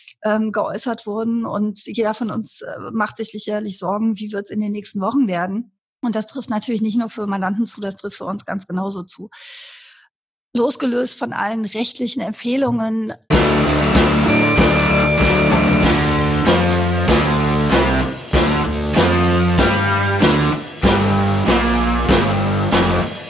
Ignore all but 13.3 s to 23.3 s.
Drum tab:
CC |x---x---x-------|x---------------|----------------|----------------|
HH |----------------|----o---o---o---|o---o---o---o---|o---o---o---o---|
SD |o---o---o---o---|o---o---o---o---|o---o---o---o---|o---o---o---o---|
T2 |--------------o-|----------------|----------------|----------------|
FT |---------------o|----------------|----------------|----------------|
BD |o---o---o---o---|o-------o-------|o-------o-------|o-------o-------|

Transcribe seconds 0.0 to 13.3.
ähm, geäußert wurden und jeder von uns äh, macht sich sicherlich Sorgen, wie wird es in den nächsten Wochen werden. Und das trifft natürlich nicht nur für Mandanten zu, das trifft für uns ganz genauso zu. Losgelöst von allen rechtlichen Empfehlungen